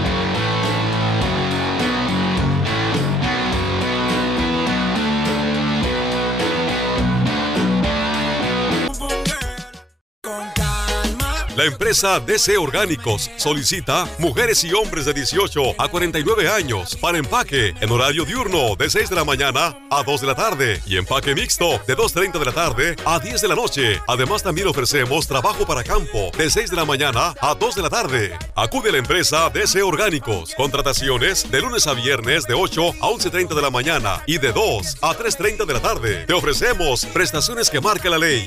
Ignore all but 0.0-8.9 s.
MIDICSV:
0, 0, Header, 1, 5, 480
1, 0, Start_track
1, 0, Tempo, 576369
1, 47, Time_signature, 4, 2, 24, 8
1, 7394, End_track
2, 0, Start_track
2, 0, Title_t, "Transistor combo organ"
2, 0, Program_c, 0, 18
2, 60, Note_on_c, 0, 66, 98
2, 78, Note_on_c, 0, 70, 92
2, 79, Note_on_c, 0, 73, 111
2, 209, Note_off_c, 0, 66, 0
2, 218, Note_off_c, 0, 70, 0
2, 219, Note_off_c, 0, 73, 0
2, 290, Note_on_c, 0, 64, 95
2, 300, Note_on_c, 0, 69, 87
2, 312, Note_on_c, 0, 76, 98
2, 672, Note_off_c, 0, 64, 0
2, 677, Note_off_c, 0, 69, 0
2, 683, Note_off_c, 0, 76, 0
2, 769, Note_on_c, 0, 69, 72
2, 772, Note_on_c, 0, 64, 82
2, 785, Note_on_c, 0, 76, 92
2, 924, Note_off_c, 0, 69, 0
2, 925, Note_off_c, 0, 64, 0
2, 932, Note_off_c, 0, 76, 0
2, 1028, Note_on_c, 0, 70, 79
2, 1029, Note_on_c, 0, 66, 69
2, 1033, Note_on_c, 0, 61, 76
2, 1174, Note_off_c, 0, 66, 0
2, 1174, Note_off_c, 0, 70, 0
2, 1176, Note_off_c, 0, 61, 0
2, 1255, Note_on_c, 0, 61, 105
2, 1266, Note_on_c, 0, 66, 100
2, 1273, Note_on_c, 0, 70, 124
2, 1407, Note_off_c, 0, 61, 0
2, 1413, Note_off_c, 0, 66, 0
2, 1416, Note_off_c, 0, 70, 0
2, 1510, Note_on_c, 0, 61, 98
2, 1516, Note_on_c, 0, 66, 93
2, 1517, Note_on_c, 0, 70, 107
2, 1655, Note_off_c, 0, 61, 0
2, 1658, Note_off_c, 0, 66, 0
2, 1658, Note_off_c, 0, 70, 0
2, 1756, Note_on_c, 0, 66, 70
2, 1758, Note_on_c, 0, 61, 77
2, 1771, Note_on_c, 0, 70, 88
2, 1897, Note_off_c, 0, 66, 0
2, 1898, Note_off_c, 0, 61, 0
2, 1905, Note_off_c, 0, 70, 0
2, 1983, Note_on_c, 0, 61, 99
2, 2001, Note_on_c, 0, 70, 113
2, 2002, Note_on_c, 0, 66, 93
2, 2131, Note_off_c, 0, 61, 0
2, 2140, Note_off_c, 0, 70, 0
2, 2141, Note_off_c, 0, 66, 0
2, 2239, Note_on_c, 0, 61, 88
2, 2252, Note_on_c, 0, 66, 79
2, 2253, Note_on_c, 0, 73, 101
2, 2379, Note_off_c, 0, 61, 0
2, 2386, Note_off_c, 0, 66, 0
2, 2386, Note_off_c, 0, 73, 0
2, 2470, Note_on_c, 0, 61, 79
2, 2470, Note_on_c, 0, 66, 78
2, 2481, Note_on_c, 0, 70, 94
2, 2615, Note_off_c, 0, 61, 0
2, 2615, Note_off_c, 0, 66, 0
2, 2620, Note_off_c, 0, 70, 0
2, 2709, Note_on_c, 0, 66, 84
2, 2711, Note_on_c, 0, 61, 87
2, 2724, Note_on_c, 0, 70, 97
2, 2854, Note_off_c, 0, 66, 0
2, 2855, Note_off_c, 0, 61, 0
2, 2862, Note_off_c, 0, 70, 0
2, 2956, Note_on_c, 0, 61, 73
2, 2962, Note_on_c, 0, 66, 75
2, 2975, Note_on_c, 0, 70, 81
2, 3098, Note_off_c, 0, 61, 0
2, 3101, Note_off_c, 0, 66, 0
2, 3107, Note_off_c, 0, 70, 0
2, 3181, Note_on_c, 0, 59, 90
2, 3193, Note_on_c, 0, 66, 79
2, 3201, Note_on_c, 0, 71, 100
2, 3559, Note_off_c, 0, 59, 0
2, 3565, Note_off_c, 0, 66, 0
2, 3569, Note_off_c, 0, 71, 0
2, 3661, Note_on_c, 0, 61, 88
2, 3663, Note_on_c, 0, 66, 82
2, 3671, Note_on_c, 0, 70, 92
2, 3846, Note_off_c, 0, 61, 0
2, 3848, Note_off_c, 0, 66, 0
2, 3851, Note_off_c, 0, 70, 0
2, 3899, Note_on_c, 0, 66, 90
2, 3903, Note_on_c, 0, 59, 98
2, 3906, Note_on_c, 0, 71, 108
2, 4049, Note_off_c, 0, 66, 0
2, 4051, Note_off_c, 0, 59, 0
2, 4053, Note_off_c, 0, 71, 0
2, 4133, Note_on_c, 0, 57, 94
2, 4138, Note_on_c, 0, 62, 84
2, 4151, Note_on_c, 0, 69, 110
2, 4515, Note_off_c, 0, 57, 0
2, 4517, Note_off_c, 0, 62, 0
2, 4524, Note_off_c, 0, 69, 0
2, 4630, Note_on_c, 0, 57, 85
2, 4637, Note_on_c, 0, 62, 76
2, 4646, Note_on_c, 0, 69, 101
2, 4775, Note_off_c, 0, 57, 0
2, 4778, Note_off_c, 0, 62, 0
2, 4783, Note_off_c, 0, 69, 0
2, 4859, Note_on_c, 0, 59, 75
2, 4869, Note_on_c, 0, 66, 65
2, 4873, Note_on_c, 0, 71, 84
2, 5010, Note_off_c, 0, 59, 0
2, 5014, Note_off_c, 0, 66, 0
2, 5016, Note_off_c, 0, 71, 0
2, 5103, Note_on_c, 0, 66, 96
2, 5116, Note_on_c, 0, 59, 114
2, 5120, Note_on_c, 0, 71, 123
2, 5251, Note_off_c, 0, 66, 0
2, 5258, Note_off_c, 0, 59, 0
2, 5260, Note_off_c, 0, 71, 0
2, 5353, Note_on_c, 0, 66, 91
2, 5354, Note_on_c, 0, 59, 106
2, 5357, Note_on_c, 0, 71, 114
2, 5496, Note_off_c, 0, 59, 0
2, 5496, Note_off_c, 0, 66, 0
2, 5498, Note_off_c, 0, 71, 0
2, 5578, Note_on_c, 0, 59, 77
2, 5593, Note_on_c, 0, 66, 78
2, 5598, Note_on_c, 0, 71, 88
2, 5728, Note_off_c, 0, 59, 0
2, 5736, Note_off_c, 0, 66, 0
2, 5739, Note_off_c, 0, 71, 0
2, 5833, Note_on_c, 0, 59, 94
2, 5839, Note_on_c, 0, 66, 87
2, 5847, Note_on_c, 0, 71, 115
2, 5976, Note_off_c, 0, 59, 0
2, 5979, Note_off_c, 0, 66, 0
2, 5983, Note_off_c, 0, 71, 0
2, 6067, Note_on_c, 0, 59, 90
2, 6074, Note_on_c, 0, 66, 82
2, 6085, Note_on_c, 0, 71, 98
2, 6213, Note_off_c, 0, 59, 0
2, 6216, Note_off_c, 0, 66, 0
2, 6222, Note_off_c, 0, 71, 0
2, 6290, Note_on_c, 0, 59, 83
2, 6297, Note_on_c, 0, 66, 72
2, 6316, Note_on_c, 0, 71, 85
2, 6444, Note_off_c, 0, 59, 0
2, 6447, Note_off_c, 0, 66, 0
2, 6457, Note_off_c, 0, 71, 0
2, 6522, Note_on_c, 0, 62, 89
2, 6527, Note_on_c, 0, 74, 93
2, 6530, Note_on_c, 0, 69, 78
2, 6907, Note_off_c, 0, 62, 0
2, 6910, Note_off_c, 0, 74, 0
2, 6911, Note_off_c, 0, 69, 0
2, 6995, Note_on_c, 0, 66, 87
2, 7008, Note_on_c, 0, 71, 82
2, 7012, Note_on_c, 0, 78, 88
2, 7383, Note_off_c, 0, 66, 0
2, 7389, Note_off_c, 0, 71, 0
2, 7392, Note_off_c, 0, 78, 0
2, 7394, End_track
3, 0, Start_track
3, 0, Title_t, "Distorted electric guitar"
3, 0, Program_c, 1, 30
3, 31, Note_on_c, 1, 42, 87
3, 36, Note_on_c, 1, 49, 89
3, 42, Note_on_c, 1, 54, 94
3, 272, Note_off_c, 1, 42, 0
3, 274, Note_off_c, 1, 49, 0
3, 277, Note_off_c, 1, 54, 0
3, 283, Note_on_c, 1, 45, 75
3, 294, Note_on_c, 1, 52, 78
3, 297, Note_on_c, 1, 57, 88
3, 998, Note_off_c, 1, 45, 0
3, 999, Note_on_c, 1, 42, 84
3, 1003, Note_off_c, 1, 52, 0
3, 1004, Note_on_c, 1, 49, 88
3, 1005, Note_off_c, 1, 57, 0
3, 1015, Note_on_c, 1, 54, 104
3, 1476, Note_off_c, 1, 42, 0
3, 1478, Note_off_c, 1, 49, 0
3, 1478, Note_off_c, 1, 54, 0
3, 1483, Note_on_c, 1, 47, 95
3, 1488, Note_on_c, 1, 54, 91
3, 1496, Note_on_c, 1, 59, 96
3, 1718, Note_off_c, 1, 47, 0
3, 1720, Note_off_c, 1, 54, 0
3, 1721, Note_on_c, 1, 42, 76
3, 1724, Note_off_c, 1, 59, 0
3, 1725, Note_on_c, 1, 49, 86
3, 1730, Note_on_c, 1, 54, 94
3, 1950, Note_off_c, 1, 42, 0
3, 1959, Note_off_c, 1, 49, 0
3, 1960, Note_on_c, 1, 42, 63
3, 1961, Note_off_c, 1, 54, 0
3, 1968, Note_on_c, 1, 49, 69
3, 2156, Note_off_c, 1, 42, 0
3, 2160, Note_off_c, 1, 49, 0
3, 2203, Note_on_c, 1, 45, 87
3, 2210, Note_on_c, 1, 52, 87
3, 2216, Note_on_c, 1, 57, 89
3, 2429, Note_on_c, 1, 42, 62
3, 2432, Note_off_c, 1, 45, 0
3, 2436, Note_on_c, 1, 49, 67
3, 2441, Note_off_c, 1, 52, 0
3, 2445, Note_off_c, 1, 57, 0
3, 2630, Note_off_c, 1, 42, 0
3, 2634, Note_off_c, 1, 49, 0
3, 2680, Note_on_c, 1, 47, 93
3, 2690, Note_on_c, 1, 54, 92
3, 2693, Note_on_c, 1, 59, 104
3, 2917, Note_off_c, 1, 47, 0
3, 2922, Note_off_c, 1, 54, 0
3, 2923, Note_off_c, 1, 59, 0
3, 2928, Note_on_c, 1, 42, 96
3, 2937, Note_on_c, 1, 49, 99
3, 2939, Note_on_c, 1, 54, 113
3, 3161, Note_off_c, 1, 42, 0
3, 3162, Note_off_c, 1, 49, 0
3, 3165, Note_on_c, 1, 47, 87
3, 3166, Note_off_c, 1, 54, 0
3, 3176, Note_on_c, 1, 54, 95
3, 3182, Note_on_c, 1, 59, 99
3, 3637, Note_off_c, 1, 47, 0
3, 3640, Note_on_c, 1, 52, 94
3, 3643, Note_off_c, 1, 59, 0
3, 3645, Note_off_c, 1, 54, 0
3, 3653, Note_on_c, 1, 59, 100
3, 3657, Note_on_c, 1, 64, 108
3, 3877, Note_off_c, 1, 52, 0
3, 3883, Note_off_c, 1, 59, 0
3, 3885, Note_off_c, 1, 64, 0
3, 3888, Note_on_c, 1, 47, 85
3, 3891, Note_on_c, 1, 54, 100
3, 3899, Note_on_c, 1, 59, 102
3, 4121, Note_off_c, 1, 47, 0
3, 4122, Note_off_c, 1, 54, 0
3, 4126, Note_off_c, 1, 59, 0
3, 4127, Note_on_c, 1, 50, 94
3, 4132, Note_on_c, 1, 57, 96
3, 4141, Note_on_c, 1, 62, 96
3, 4840, Note_off_c, 1, 50, 0
3, 4843, Note_off_c, 1, 57, 0
3, 4847, Note_off_c, 1, 62, 0
3, 4851, Note_on_c, 1, 47, 88
3, 4856, Note_on_c, 1, 54, 98
3, 4865, Note_on_c, 1, 59, 101
3, 5322, Note_off_c, 1, 47, 0
3, 5324, Note_off_c, 1, 59, 0
3, 5325, Note_off_c, 1, 54, 0
3, 5326, Note_on_c, 1, 52, 89
3, 5334, Note_on_c, 1, 59, 91
3, 5340, Note_on_c, 1, 64, 100
3, 5559, Note_off_c, 1, 52, 0
3, 5563, Note_off_c, 1, 59, 0
3, 5566, Note_off_c, 1, 64, 0
3, 5568, Note_on_c, 1, 47, 88
3, 5572, Note_on_c, 1, 54, 96
3, 5582, Note_on_c, 1, 59, 108
3, 5795, Note_off_c, 1, 47, 0
3, 5802, Note_off_c, 1, 54, 0
3, 5805, Note_on_c, 1, 47, 66
3, 5807, Note_off_c, 1, 59, 0
3, 5813, Note_on_c, 1, 54, 69
3, 5998, Note_off_c, 1, 47, 0
3, 6002, Note_off_c, 1, 54, 0
3, 6042, Note_on_c, 1, 50, 88
3, 6051, Note_on_c, 1, 57, 83
3, 6056, Note_on_c, 1, 62, 93
3, 6277, Note_off_c, 1, 50, 0
3, 6281, Note_off_c, 1, 57, 0
3, 6284, Note_off_c, 1, 62, 0
3, 6294, Note_on_c, 1, 47, 62
3, 6294, Note_on_c, 1, 54, 71
3, 6482, Note_off_c, 1, 47, 0
3, 6482, Note_off_c, 1, 54, 0
3, 6517, Note_on_c, 1, 50, 84
3, 6523, Note_on_c, 1, 57, 96
3, 6530, Note_on_c, 1, 62, 104
3, 6993, Note_off_c, 1, 50, 0
3, 6996, Note_off_c, 1, 57, 0
3, 6997, Note_on_c, 1, 47, 84
3, 7000, Note_off_c, 1, 62, 0
3, 7006, Note_on_c, 1, 54, 86
3, 7014, Note_on_c, 1, 59, 103
3, 7230, Note_off_c, 1, 59, 0
3, 7231, Note_off_c, 1, 47, 0
3, 7234, Note_on_c, 1, 52, 87
3, 7237, Note_off_c, 1, 54, 0
3, 7240, Note_on_c, 1, 59, 89
3, 7247, Note_on_c, 1, 64, 93
3, 7394, Note_off_c, 1, 52, 0
3, 7394, Note_off_c, 1, 59, 0
3, 7394, Note_off_c, 1, 64, 0
3, 7394, End_track
4, 0, Start_track
4, 0, Title_t, "Fingered electric bass"
4, 0, Program_c, 2, 33
4, 49, Note_on_c, 2, 30, 88
4, 271, Note_off_c, 2, 30, 0
4, 287, Note_on_c, 2, 33, 86
4, 974, Note_off_c, 2, 33, 0
4, 1006, Note_on_c, 2, 30, 92
4, 1453, Note_off_c, 2, 30, 0
4, 1492, Note_on_c, 2, 35, 94
4, 1713, Note_off_c, 2, 35, 0
4, 1734, Note_on_c, 2, 30, 84
4, 1954, Note_off_c, 2, 30, 0
4, 1977, Note_on_c, 2, 30, 75
4, 2196, Note_off_c, 2, 30, 0
4, 2218, Note_on_c, 2, 33, 88
4, 2437, Note_off_c, 2, 33, 0
4, 2459, Note_on_c, 2, 30, 84
4, 2677, Note_off_c, 2, 30, 0
4, 2699, Note_on_c, 2, 35, 91
4, 2917, Note_off_c, 2, 35, 0
4, 2938, Note_on_c, 2, 30, 99
4, 3156, Note_off_c, 2, 30, 0
4, 3173, Note_on_c, 2, 35, 96
4, 3617, Note_off_c, 2, 35, 0
4, 3653, Note_on_c, 2, 40, 85
4, 3874, Note_off_c, 2, 40, 0
4, 3889, Note_on_c, 2, 35, 96
4, 4112, Note_off_c, 2, 35, 0
4, 4125, Note_on_c, 2, 38, 85
4, 4813, Note_off_c, 2, 38, 0
4, 4853, Note_on_c, 2, 35, 98
4, 5297, Note_off_c, 2, 35, 0
4, 5334, Note_on_c, 2, 40, 93
4, 5554, Note_off_c, 2, 40, 0
4, 5564, Note_on_c, 2, 35, 88
4, 5788, Note_off_c, 2, 35, 0
4, 5807, Note_on_c, 2, 35, 75
4, 6030, Note_off_c, 2, 35, 0
4, 6037, Note_on_c, 2, 38, 79
4, 6264, Note_off_c, 2, 38, 0
4, 6285, Note_on_c, 2, 35, 73
4, 6508, Note_off_c, 2, 35, 0
4, 6530, Note_on_c, 2, 38, 93
4, 6973, Note_off_c, 2, 38, 0
4, 7009, Note_on_c, 2, 35, 93
4, 7230, Note_off_c, 2, 35, 0
4, 7242, Note_on_c, 2, 40, 95
4, 7394, Note_off_c, 2, 40, 0
4, 7394, End_track
5, 0, Start_track
5, 0, Title_t, "Drums"
5, 47, Note_on_c, 9, 51, 88
5, 50, Note_on_c, 9, 36, 117
5, 131, Note_off_c, 9, 51, 0
5, 133, Note_off_c, 9, 36, 0
5, 179, Note_on_c, 9, 54, 29
5, 262, Note_off_c, 9, 54, 0
5, 287, Note_on_c, 9, 51, 68
5, 294, Note_on_c, 9, 54, 71
5, 371, Note_off_c, 9, 51, 0
5, 377, Note_off_c, 9, 54, 0
5, 424, Note_on_c, 9, 54, 28
5, 508, Note_off_c, 9, 54, 0
5, 525, Note_on_c, 9, 51, 84
5, 528, Note_on_c, 9, 38, 100
5, 541, Note_on_c, 9, 54, 99
5, 609, Note_off_c, 9, 51, 0
5, 611, Note_off_c, 9, 38, 0
5, 624, Note_off_c, 9, 54, 0
5, 665, Note_on_c, 9, 54, 28
5, 748, Note_off_c, 9, 54, 0
5, 771, Note_on_c, 9, 51, 68
5, 781, Note_on_c, 9, 54, 27
5, 854, Note_off_c, 9, 51, 0
5, 864, Note_off_c, 9, 54, 0
5, 900, Note_on_c, 9, 54, 27
5, 984, Note_off_c, 9, 54, 0
5, 1009, Note_on_c, 9, 36, 106
5, 1009, Note_on_c, 9, 54, 72
5, 1011, Note_on_c, 9, 51, 96
5, 1092, Note_off_c, 9, 36, 0
5, 1092, Note_off_c, 9, 54, 0
5, 1094, Note_off_c, 9, 51, 0
5, 1137, Note_on_c, 9, 54, 29
5, 1220, Note_off_c, 9, 54, 0
5, 1255, Note_on_c, 9, 54, 77
5, 1258, Note_on_c, 9, 51, 72
5, 1338, Note_off_c, 9, 54, 0
5, 1341, Note_off_c, 9, 51, 0
5, 1493, Note_on_c, 9, 51, 91
5, 1495, Note_on_c, 9, 38, 102
5, 1496, Note_on_c, 9, 54, 87
5, 1576, Note_off_c, 9, 51, 0
5, 1579, Note_off_c, 9, 38, 0
5, 1579, Note_off_c, 9, 54, 0
5, 1734, Note_on_c, 9, 51, 72
5, 1739, Note_on_c, 9, 54, 66
5, 1818, Note_off_c, 9, 51, 0
5, 1823, Note_off_c, 9, 54, 0
5, 1860, Note_on_c, 9, 54, 29
5, 1943, Note_off_c, 9, 54, 0
5, 1973, Note_on_c, 9, 36, 118
5, 1974, Note_on_c, 9, 51, 108
5, 2056, Note_off_c, 9, 36, 0
5, 2058, Note_off_c, 9, 51, 0
5, 2100, Note_on_c, 9, 54, 28
5, 2183, Note_off_c, 9, 54, 0
5, 2220, Note_on_c, 9, 51, 77
5, 2230, Note_on_c, 9, 54, 77
5, 2304, Note_off_c, 9, 51, 0
5, 2314, Note_off_c, 9, 54, 0
5, 2352, Note_on_c, 9, 54, 29
5, 2435, Note_off_c, 9, 54, 0
5, 2448, Note_on_c, 9, 51, 99
5, 2451, Note_on_c, 9, 38, 108
5, 2470, Note_on_c, 9, 54, 95
5, 2532, Note_off_c, 9, 51, 0
5, 2534, Note_off_c, 9, 38, 0
5, 2553, Note_off_c, 9, 54, 0
5, 2591, Note_on_c, 9, 54, 28
5, 2674, Note_off_c, 9, 54, 0
5, 2696, Note_on_c, 9, 36, 76
5, 2697, Note_on_c, 9, 51, 79
5, 2698, Note_on_c, 9, 54, 28
5, 2779, Note_off_c, 9, 36, 0
5, 2781, Note_off_c, 9, 51, 0
5, 2781, Note_off_c, 9, 54, 0
5, 2830, Note_on_c, 9, 54, 29
5, 2913, Note_off_c, 9, 54, 0
5, 2934, Note_on_c, 9, 51, 99
5, 2936, Note_on_c, 9, 36, 120
5, 2936, Note_on_c, 9, 54, 72
5, 3018, Note_off_c, 9, 51, 0
5, 3019, Note_off_c, 9, 36, 0
5, 3019, Note_off_c, 9, 54, 0
5, 3058, Note_on_c, 9, 54, 28
5, 3141, Note_off_c, 9, 54, 0
5, 3171, Note_on_c, 9, 54, 73
5, 3175, Note_on_c, 9, 51, 72
5, 3254, Note_off_c, 9, 54, 0
5, 3259, Note_off_c, 9, 51, 0
5, 3286, Note_on_c, 9, 54, 27
5, 3369, Note_off_c, 9, 54, 0
5, 3399, Note_on_c, 9, 54, 90
5, 3411, Note_on_c, 9, 51, 86
5, 3413, Note_on_c, 9, 38, 104
5, 3482, Note_off_c, 9, 54, 0
5, 3494, Note_off_c, 9, 51, 0
5, 3497, Note_off_c, 9, 38, 0
5, 3638, Note_on_c, 9, 54, 69
5, 3651, Note_on_c, 9, 51, 62
5, 3653, Note_on_c, 9, 36, 100
5, 3721, Note_off_c, 9, 54, 0
5, 3734, Note_off_c, 9, 51, 0
5, 3736, Note_off_c, 9, 36, 0
5, 3773, Note_on_c, 9, 54, 30
5, 3856, Note_off_c, 9, 54, 0
5, 3885, Note_on_c, 9, 51, 102
5, 3968, Note_off_c, 9, 51, 0
5, 4008, Note_on_c, 9, 54, 27
5, 4091, Note_off_c, 9, 54, 0
5, 4126, Note_on_c, 9, 54, 76
5, 4128, Note_on_c, 9, 51, 69
5, 4209, Note_off_c, 9, 54, 0
5, 4211, Note_off_c, 9, 51, 0
5, 4265, Note_on_c, 9, 54, 28
5, 4348, Note_off_c, 9, 54, 0
5, 4372, Note_on_c, 9, 54, 94
5, 4375, Note_on_c, 9, 51, 88
5, 4377, Note_on_c, 9, 38, 100
5, 4455, Note_off_c, 9, 54, 0
5, 4458, Note_off_c, 9, 51, 0
5, 4461, Note_off_c, 9, 38, 0
5, 4617, Note_on_c, 9, 51, 68
5, 4618, Note_on_c, 9, 54, 27
5, 4700, Note_off_c, 9, 51, 0
5, 4701, Note_off_c, 9, 54, 0
5, 4731, Note_on_c, 9, 54, 27
5, 4814, Note_off_c, 9, 54, 0
5, 4854, Note_on_c, 9, 54, 70
5, 4855, Note_on_c, 9, 36, 114
5, 4855, Note_on_c, 9, 51, 84
5, 4937, Note_off_c, 9, 54, 0
5, 4938, Note_off_c, 9, 36, 0
5, 4939, Note_off_c, 9, 51, 0
5, 4978, Note_on_c, 9, 54, 29
5, 5061, Note_off_c, 9, 54, 0
5, 5091, Note_on_c, 9, 54, 72
5, 5092, Note_on_c, 9, 51, 73
5, 5175, Note_off_c, 9, 54, 0
5, 5176, Note_off_c, 9, 51, 0
5, 5214, Note_on_c, 9, 54, 25
5, 5297, Note_off_c, 9, 54, 0
5, 5324, Note_on_c, 9, 54, 86
5, 5326, Note_on_c, 9, 51, 95
5, 5329, Note_on_c, 9, 38, 107
5, 5407, Note_off_c, 9, 54, 0
5, 5410, Note_off_c, 9, 51, 0
5, 5412, Note_off_c, 9, 38, 0
5, 5567, Note_on_c, 9, 51, 73
5, 5569, Note_on_c, 9, 54, 70
5, 5650, Note_off_c, 9, 51, 0
5, 5652, Note_off_c, 9, 54, 0
5, 5691, Note_on_c, 9, 54, 29
5, 5774, Note_off_c, 9, 54, 0
5, 5812, Note_on_c, 9, 36, 119
5, 5814, Note_on_c, 9, 51, 102
5, 5818, Note_on_c, 9, 54, 27
5, 5895, Note_off_c, 9, 36, 0
5, 5897, Note_off_c, 9, 51, 0
5, 5902, Note_off_c, 9, 54, 0
5, 5932, Note_on_c, 9, 54, 27
5, 6015, Note_off_c, 9, 54, 0
5, 6050, Note_on_c, 9, 51, 73
5, 6053, Note_on_c, 9, 54, 67
5, 6133, Note_off_c, 9, 51, 0
5, 6136, Note_off_c, 9, 54, 0
5, 6173, Note_on_c, 9, 54, 25
5, 6256, Note_off_c, 9, 54, 0
5, 6289, Note_on_c, 9, 54, 84
5, 6299, Note_on_c, 9, 51, 95
5, 6302, Note_on_c, 9, 38, 105
5, 6372, Note_off_c, 9, 54, 0
5, 6382, Note_off_c, 9, 51, 0
5, 6385, Note_off_c, 9, 38, 0
5, 6418, Note_on_c, 9, 54, 27
5, 6501, Note_off_c, 9, 54, 0
5, 6527, Note_on_c, 9, 51, 68
5, 6532, Note_on_c, 9, 36, 107
5, 6541, Note_on_c, 9, 54, 27
5, 6611, Note_off_c, 9, 51, 0
5, 6615, Note_off_c, 9, 36, 0
5, 6625, Note_off_c, 9, 54, 0
5, 6666, Note_on_c, 9, 54, 26
5, 6749, Note_off_c, 9, 54, 0
5, 6777, Note_on_c, 9, 51, 96
5, 6786, Note_on_c, 9, 54, 68
5, 6860, Note_off_c, 9, 51, 0
5, 6869, Note_off_c, 9, 54, 0
5, 7015, Note_on_c, 9, 51, 74
5, 7027, Note_on_c, 9, 54, 66
5, 7099, Note_off_c, 9, 51, 0
5, 7110, Note_off_c, 9, 54, 0
5, 7148, Note_on_c, 9, 54, 25
5, 7231, Note_off_c, 9, 54, 0
5, 7256, Note_on_c, 9, 51, 94
5, 7259, Note_on_c, 9, 38, 107
5, 7262, Note_on_c, 9, 54, 83
5, 7340, Note_off_c, 9, 51, 0
5, 7342, Note_off_c, 9, 38, 0
5, 7345, Note_off_c, 9, 54, 0
5, 7394, End_track
0, 0, End_of_file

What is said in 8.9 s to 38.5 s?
La empresa DC Orgánicos solicita mujeres y hombres de 18 a 49 años para empaque en horario diurno de 6 de la mañana a 2 de la tarde y empaque mixto de 2.30 de la tarde a 10 de la noche. Además también ofrecemos trabajo para campo de 6 de la mañana a 2 de la tarde. Acude a la empresa DC Orgánicos. Contrataciones de lunes a viernes de 8 a 11.30 de la mañana y de 2 a 3.30 de la tarde. Te ofrecemos prestaciones que marca la ley.